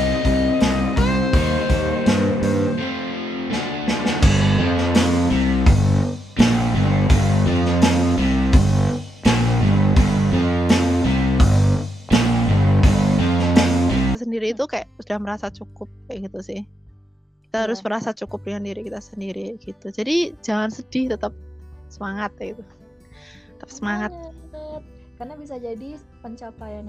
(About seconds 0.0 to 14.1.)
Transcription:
0.00 0.11 C2 loud
0.00 1.31 C3 medium
0.00 1.32 G3 medium
0.00 1.32 C4 medium
0.00 1.33 D#4 medium
0.00 1.01 D#5 medium
0.25 0.47 C2 medium
0.25 kick medium
0.25 open hi-hat soft
0.60 0.84 C2 medium
0.60 snare loud
0.60 open hi-hat medium
0.97 1.20 C2 medium
0.97 3.10 C5 medium
0.97 kick medium
0.97 open hi-hat medium
1.33 1.56 D#2 medium
1.33 2.76 D#3 medium
1.33 2.76 G3 medium
1.33 2.77 A#3 medium
1.33 2.77 D#4 medium
1.33 kick loud
1.33 open hi-hat medium
1.69 1.92 D#2 medium
1.69 kick medium
1.69 open hi-hat soft
2.06 2.28 G2 medium
2.06 snare loud
2.06 open hi-hat medium
2.42 2.64 G2 medium
2.42 open hi-hat soft
2.78 3.48 F3 medium
2.78 3.48 A3 medium
2.78 3.49 C4 medium
2.78 3.49 F4 medium
3.50 4.20 D3 medium
3.50 4.20 A3 medium
3.50 4.21 D4 medium
3.50 4.21 F#4 medium
3.50 snare medium
3.88 snare medium
4.05 snare medium
4.22 4.56 G1 medium
4.22 4.57 G2 loud
4.22 kick loud
4.22 crash loud
4.59 5.26 F2 medium
4.59 5.29 F3 loud
4.77 snare soft
4.94 snare loud
4.94 open hi-hat medium
5.31 5.64 C2 loud
5.31 5.65 C3 medium
5.66 6.00 G1 medium
5.66 5.95 G2 medium
5.66 kick loud
5.66 open hi-hat medium
6.38 6.72 A#1 loud
6.38 6.73 A#2 loud
6.38 snare loud
6.38 open hi-hat medium
6.74 7.07 G1 loud
6.74 7.09 G2 loud
7.09 7.43 G1 medium
7.09 7.45 G2 loud
7.09 kick loud
7.09 open hi-hat medium
7.46 8.13 F2 loud
7.46 8.17 F3 loud
7.65 snare soft
7.81 snare loud
7.81 open hi-hat medium
8.18 8.51 C2 medium
8.18 8.52 C3 loud
8.53 8.87 G1 medium
8.53 8.83 G2 medium
8.53 kick loud
8.53 open hi-hat medium
9.25 9.58 A#1 medium
9.25 9.60 A#2 loud
9.25 snare loud
9.25 open hi-hat medium
9.61 9.94 G1 medium
9.61 9.96 G2 loud
9.96 10.30 G1 loud
9.96 10.31 G2 loud
9.96 kick loud
9.96 open hi-hat medium
10.32 11.00 F2 loud
10.32 11.03 F3 medium
10.69 snare loud
10.69 open hi-hat medium
11.04 11.37 C2 medium
11.04 11.39 C3 loud
11.40 11.73 G1 medium
11.40 11.69 G2 medium
11.40 kick loud
11.40 open hi-hat medium
12.11 12.44 A#1 loud
12.11 12.46 A#2 loud
12.11 snare loud
12.11 open hi-hat medium
12.47 12.81 G1 medium
12.47 12.83 G2 loud
12.83 13.17 G1 loud
12.83 13.18 G2 loud
12.83 kick loud
12.83 open hi-hat medium
13.19 13.87 F2 medium
13.19 13.90 F3 loud
13.39 snare soft
13.55 snare loud
13.55 open hi-hat medium
13.90 14.15 C2 medium
13.90 14.15 C3 medium

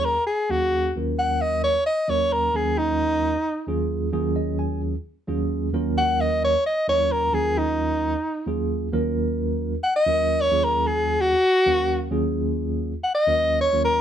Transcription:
0.00 0.15 D#2 medium
0.00 0.15 F#3 medium
0.00 0.15 A#3 medium
0.00 0.15 C#4 medium
0.00 0.15 F4 medium
0.00 0.16 G#4 medium
0.05 0.26 A#4 medium
0.26 0.52 G#4 medium
0.49 0.89 D#2 medium
0.49 0.89 F#3 soft
0.49 0.90 A#3 medium
0.49 0.90 C#4 medium
0.49 0.94 F#4 loud
0.49 0.90 G#4 medium
0.49 0.90 F5 soft
0.95 1.76 D#2 medium
0.95 1.76 F#3 medium
0.95 1.76 A#3 medium
0.95 1.76 C#4 medium
0.95 1.76 F4 medium
0.95 1.76 A#4 medium
1.18 1.43 F#5 medium
1.41 1.63 D#5 medium
1.64 1.86 C#5 medium
1.86 2.11 D#5 medium
2.07 2.48 D#2 medium
2.07 2.49 F#3 medium
2.07 2.49 A#3 medium
2.07 2.49 C#4 medium
2.07 2.49 F4 medium
2.07 2.49 A#4 medium
2.07 2.34 C#5 medium
2.33 2.58 A#4 medium
2.53 3.34 D#2 medium
2.53 3.35 F#3 medium
2.53 3.35 A#3 medium
2.53 3.35 C#4 medium
2.53 3.35 F4 medium
2.53 2.80 G#4 medium
2.53 3.35 A#4 medium
2.78 3.66 D#4 loud
3.67 4.08 D#2 medium
3.67 4.08 F#3 medium
3.67 4.08 A#3 medium
3.67 4.08 C#4 medium
3.67 4.09 F4 medium
3.67 4.09 G#4 medium
4.13 4.94 D#2 medium
4.13 4.94 F#3 medium
4.13 4.94 A#3 medium
4.13 4.94 C#4 medium
4.13 4.94 F4 medium
4.13 4.94 G#4 medium
4.36 4.58 D#5 medium
4.59 4.80 G#5 medium
5.27 5.68 D#2 medium
5.27 5.68 F#3 medium
5.27 5.68 A#3 medium
5.27 5.68 C#4 medium
5.27 5.68 F4 medium
5.27 5.69 G#4 medium
5.73 6.54 D#2 medium
5.73 6.54 F#3 medium
5.73 6.54 A#3 medium
5.73 6.54 C#4 medium
5.73 6.55 F4 medium
5.73 6.55 A#4 medium
5.97 6.22 F#5 loud
6.21 6.42 D#5 medium
6.44 6.65 C#5 medium
6.66 6.88 D#5 medium
6.87 7.28 D#2 medium
6.87 7.28 F#3 medium
6.87 7.28 A#3 medium
6.87 7.28 C#4 medium
6.87 7.28 F4 medium
6.87 7.28 A#4 medium
6.87 7.13 C#5 loud
7.12 7.36 A#4 medium
7.32 8.13 D#2 medium
7.32 8.14 F#3 medium
7.32 8.14 A#3 medium
7.32 8.14 C#4 medium
7.32 8.14 F4 medium
7.32 7.60 G#4 medium
7.32 8.14 A#4 medium
7.58 8.46 D#4 medium
8.46 8.87 D#2 medium
8.46 8.87 F#3 medium
8.46 8.87 A#3 medium
8.46 8.87 C#4 medium
8.46 8.88 F4 medium
8.46 8.88 G#4 medium
8.92 9.73 D#2 medium
8.92 9.73 F#3 medium
8.92 9.73 A#3 medium
8.92 9.74 C#4 medium
8.92 9.74 F4 medium
8.92 9.74 A#4 medium
9.84 9.95 F#5 medium
9.96 10.42 D#5 loud
10.06 10.47 D#2 medium
10.06 10.47 F#3 medium
10.06 10.47 A#3 medium
10.06 10.47 C#4 medium
10.06 10.47 F4 medium
10.06 10.48 A#4 medium
10.41 10.66 C#5 loud
10.51 11.32 D#2 medium
10.51 11.33 F#3 medium
10.51 11.33 A#3 medium
10.51 11.33 C#4 medium
10.51 11.33 F4 medium
10.51 11.33 G#4 medium
10.64 10.88 A#4 medium
10.87 11.22 G#4 loud
11.21 12.09 F#4 loud
11.66 12.06 D#2 medium
11.66 12.06 F#3 medium
11.66 12.07 A#3 medium
11.66 12.07 C#4 medium
11.66 12.07 A#4 medium
11.66 12.07 F5 medium
12.10 12.92 D#2 medium
12.10 12.92 F#3 medium
12.10 12.92 A#3 medium
12.10 12.92 C#4 medium
12.10 12.93 F4 medium
12.10 12.93 G#4 medium
13.03 13.14 F#5 medium
13.15 13.59 D#5 loud
13.26 13.67 D#2 medium
13.26 13.67 F#3 medium
13.26 13.67 A#3 medium
13.26 13.67 C#4 medium
13.26 13.67 F4 medium
13.26 13.67 A#4 medium
13.61 13.83 C#5 medium
13.72 14.01 D#2 medium
13.72 14.01 F#3 medium
13.72 14.01 A#3 medium
13.72 14.01 C#4 medium
13.72 14.01 F4 medium
13.72 14.01 A#4 medium
13.84 14.01 A#4 loud

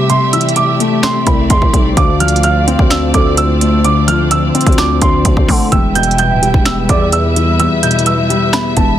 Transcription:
0.00 0.09 C3 medium
0.00 0.18 C3 loud
0.00 0.33 E3 medium
0.00 1.03 G3 medium
0.00 0.80 A3 loud
0.00 5.68 A3 medium
0.00 0.33 C4 medium
0.00 1.93 G4 medium
0.00 1.93 E5 medium
0.09 1.25 C3 medium
0.09 5.68 D5 medium
0.09 0.27 C6 medium
0.09 closed hi-hat medium
0.33 1.50 E3 medium
0.33 0.51 E6 medium
0.33 closed hi-hat medium
0.41 closed hi-hat medium
0.49 closed hi-hat medium
0.56 1.00 D6 medium
0.56 closed hi-hat medium
0.80 1.97 A3 loud
0.80 closed hi-hat medium
1.03 1.97 C4 medium
1.03 1.21 C6 medium
1.03 finger snap medium
1.03 cross-stick loud
1.03 snare loud
1.03 closed hi-hat medium
1.27 1.49 C2 loud
1.27 1.97 C3 medium
1.27 1.44 B5 medium
1.27 kick medium
1.27 closed hi-hat medium
1.50 1.61 E2 loud
1.50 1.94 C6 medium
1.50 kick loud
1.50 closed hi-hat medium
1.62 1.73 C2 loud
1.62 kick loud
1.73 1.96 B1 loud
1.73 1.97 G3 medium
1.73 kick loud
1.73 closed hi-hat medium
1.97 2.76 D2 loud
1.97 3.13 D3 medium
1.97 5.68 F4 medium
1.97 5.68 C5 medium
1.97 3.10 F5 loud
1.97 2.15 D6 medium
1.97 kick loud
1.97 closed hi-hat medium
2.20 3.38 F3 medium
2.20 2.38 F6 medium
2.20 closed hi-hat medium
2.28 closed hi-hat medium
2.36 closed hi-hat soft
2.43 2.88 F6 medium
2.43 closed hi-hat medium
2.67 3.85 C4 loud
2.67 closed hi-hat medium
2.79 3.13 D2 loud
2.79 kick loud
2.90 4.08 D4 medium
2.90 3.08 E6 medium
2.90 finger snap medium
2.90 snare loud
2.90 closed hi-hat medium
3.14 4.51 D2 loud
3.14 3.83 D3 medium
3.14 3.36 A4 medium
3.14 3.32 D6 medium
3.14 kick medium
3.14 closed hi-hat medium
3.37 3.82 E6 medium
3.37 closed hi-hat medium
3.61 4.78 A3 medium
3.61 closed hi-hat medium
3.85 5.00 D3 medium
3.85 4.02 D6 medium
3.85 closed hi-hat medium
4.08 5.25 F3 medium
4.08 4.25 F6 medium
4.08 closed hi-hat medium
4.31 4.75 E6 medium
4.31 closed hi-hat medium
4.55 5.72 C4 loud
4.55 closed hi-hat medium
4.61 closed hi-hat medium
4.67 5.00 D2 loud
4.67 kick loud
4.67 closed hi-hat soft
4.72 closed hi-hat soft
4.78 5.72 D4 medium
4.78 4.96 D6 medium
4.78 finger snap medium
4.78 cross-stick loud
4.78 snare loud
4.78 closed hi-hat medium
5.01 5.24 D2 loud
5.01 5.72 D3 medium
5.01 5.68 C6 medium
5.01 kick medium
5.01 closed hi-hat medium
5.25 5.36 D2 loud
5.25 kick loud
5.25 closed hi-hat medium
5.37 5.48 D2 loud
5.37 kick loud
5.48 5.71 D3 loud
5.48 5.72 A3 medium
5.48 kick loud
5.48 open hi-hat medium
5.72 6.32 E1 loud
5.72 6.88 E2 medium
5.72 8.99 G3 medium
5.72 8.99 E4 medium
5.72 8.99 B4 medium
5.72 8.99 E5 medium
5.72 6.85 G5 loud
5.72 5.90 E6 medium
5.72 kick loud
5.72 closed hi-hat medium
5.95 7.13 B2 medium
5.95 6.13 G6 medium
5.95 closed hi-hat medium
6.03 closed hi-hat medium
6.11 closed hi-hat medium
6.18 6.63 G6 medium
6.18 closed hi-hat medium
6.31 6.44 D1 loud
6.42 6.54 E1 medium
6.42 7.59 G3 loud
6.42 closed hi-hat medium
6.54 6.88 E1 loud
6.54 kick loud
6.65 7.83 B3 medium
6.65 6.83 E6 medium
6.65 finger snap loud
6.65 snare loud
6.65 closed hi-hat medium
6.89 7.58 E2 medium
6.89 7.68 E2 loud
6.89 7.11 D5 medium
6.89 7.07 D6 medium
6.89 kick medium
6.89 closed hi-hat medium
7.12 7.57 E6 medium
7.12 closed hi-hat medium
7.36 8.53 E3 medium
7.36 closed hi-hat medium
7.60 8.75 E2 medium
7.60 7.77 E6 medium
7.60 closed hi-hat medium
7.83 8.99 B2 medium
7.83 8.01 G6 medium
7.83 closed hi-hat medium
7.91 closed hi-hat medium
7.99 closed hi-hat soft
8.06 8.50 E6 medium
8.06 closed hi-hat medium
8.30 8.99 G3 loud
8.30 closed hi-hat medium
8.53 8.99 B3 medium
8.53 8.71 B5 medium
8.53 finger snap loud
8.53 cross-stick loud
8.53 snare loud
8.53 closed hi-hat medium
8.76 8.99 E1 loud
8.76 8.99 E2 medium
8.76 8.94 A5 medium
8.76 kick medium
8.76 closed hi-hat medium

